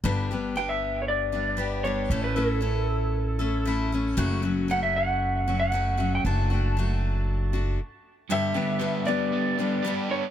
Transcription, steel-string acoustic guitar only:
X:1
M:4/4
L:1/8
Q:1/4=116
K:Glyd
V:1 name="Steel-string acoustic guitar"
[G,,D,G,B,DG] [G,B,DG] [G,B,DG]3 [G,B,DG] [G,B,DG] [G,B,DG] | [A,,E,A,CEA] [A,CEA] [A,CEA]3 [A,CEA] [A,CEA] [A,CEA] | [F,,C,F,A,CF] [F,A,CF] [F,A,CF]3 [F,A,CF] [F,A,CF] [F,A,CF] | [F,A,DF] [A,DF] [F,A,DF]3 [A,DF] z2 |
[G,,D,G,B,DG] [G,B,DG] [G,B,DG] [G,B,DG]2 [G,B,DG] [G,B,DG]2 |]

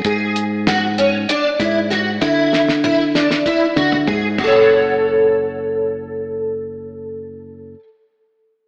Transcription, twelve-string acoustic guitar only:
X:1
M:7/8
L:1/8
Q:1/4=97
K:F#m
V:1 name="Twelve-string acoustic guitar"
G2 F C D E F | E2 E D E F G | [FAcf]6- [FAcf]- | [FAcf]6- [FAcf] |]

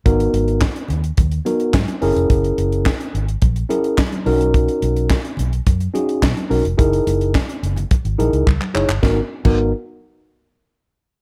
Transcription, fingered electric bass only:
X:1
M:4/4
L:1/16
Q:1/4=107
K:G#m
V:1 name="Fingered electric bass" clef=bass
G,,,2 G,,,3 z D,,2 D,,2 z2 G,, z F,,, ^E,,, | F,,,2 F,,,3 z G,,,2 A,,,2 z4 B,,,2- | B,,,2 B,,,3 z B,,,2 F,,2 z2 B,, z B,,, ^E,,, | F,,,2 F,,,3 z F,,,2 z G,,, A,,, C,, C,, z F,,, =G,,, |
z3 G,,,2 z8 z3 |]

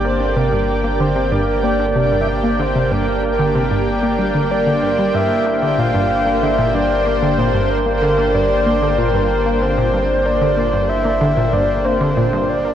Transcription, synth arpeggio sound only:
X:1
M:4/4
L:1/16
Q:1/4=94
K:Gdor
V:1 name="Synth arpeggio sound" clef=bass
B, D, C, G,, z B, D, C, G,, z B, D, C, G,, z B, | D, C, G,, z B, D, C, G,, z B, G, D, G,, D, G,, G, | G,, z B, D, B,, G,, z B, D, B,, G,, z B, D, B,, G,, | z B, D, B,, G,, z B, D, B,, G,, z B, D, B,, G,, z |
B, D, B,, G,, z B, D, B,, G,, z B, D, B,, G,, z B, |]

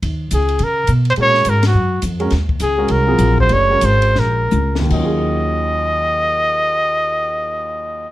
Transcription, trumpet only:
X:1
M:4/4
L:1/8
Q:"Swing" 1/4=190
K:Ebdor
V:1 name="Trumpet"
z2 A2 B2 z c | d2 B G3 z2 | z2 A2 B3 c | d2 c2 B3 z |
e8- | e8 |]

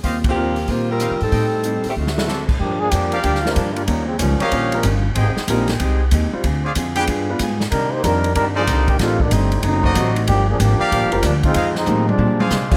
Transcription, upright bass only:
X:1
M:4/4
L:1/8
Q:"Swing" 1/4=188
K:Gphr
V:1 name="Upright bass" clef=bass
E,,4 B,,2- (3B,, C, A,, | =A,,3 z D,,4 | G,,2 F,,2 D,,2 G,,2 | E,,2 _D,, z B,,,2 G,,,2 |
A,,, z B,,,2 C,,2 E,, z | D,,2 F,,2 G,,2 A,,2 | C,2 F,,2 G,,2 C,,2 | =A,,,2 G,,,2 ^F,,,2 A,,,2 |
G,,,2 A,,, z (3B,,, G,,, F,,, D,,2 | F,,2 =A,,2 B,,2 C,2 |]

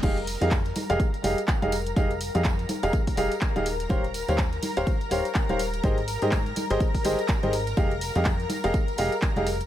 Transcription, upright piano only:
X:1
M:4/4
L:1/16
Q:"Swing 16ths" 1/4=124
K:Fm
V:1 name="Upright piano"
[GAef] z2 [GAef] z3 [GAef] z2 [GAef] z2 [GAef] z2 | [GAef] z2 [GAef] z3 [GAef] z2 [GAef] z2 [GAef] z2 | [Gcdf] z2 [Gcdf] z3 [Gcdf] z2 [Gcdf] z2 [Gcdf] z2 | [GAce] z2 [GAce] z3 [GAce] z2 [GAce] z2 [GAce] z2 |
[GAef] z2 [GAef] z3 [GAef] z2 [GAef] z2 [GAef] z2 |]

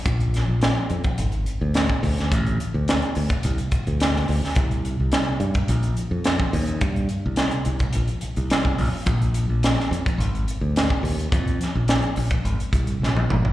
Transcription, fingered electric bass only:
X:1
M:4/4
L:1/16
Q:1/4=107
K:Bbmix
V:1 name="Fingered electric bass" clef=bass
B,,,3 B,,,2 z F,, z A,,,2 z D,,2 z D,,2 | =A,,,2 z D,,2 z D,, z C,, z2 D,,3 D,, z | C,,3 C,,2 z G,, z B,,,2 z F,,2 z E,,2 | G,,2 z C,,2 z C,, z B,,, z2 C,,3 B,,, z |
B,,,3 B,,,2 z F,, z A,,,2 z D,,2 z E,,2 | F,,2 z B,,,2 z B,,, z A,,, z C,,2 B,,,2 A,,,2 |]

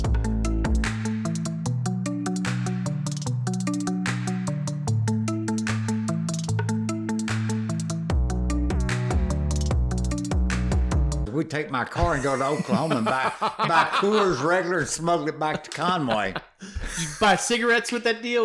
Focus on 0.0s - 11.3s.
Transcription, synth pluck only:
X:1
M:4/4
L:1/8
Q:1/4=149
K:Bm
V:1 name="Synth pluck" clef=bass
[A,,E,A,] A, E A, A,, A, E, E, | B,, F, D F, B,, F, D, D, | B,, F, D F, B,, F, D, D, | A,, A, E A, A,, A, E, E, |
A,, A, E A, A,, A, E, E, | B,, F, D F, B,, F, D, D, | B,, F, D F, B,, F, D, D, |]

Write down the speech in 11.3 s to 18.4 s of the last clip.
We'd take my car and go to Oklahoma and buy, buy Coors regular and smuggle it back to Conway. buy cigarettes with that deal.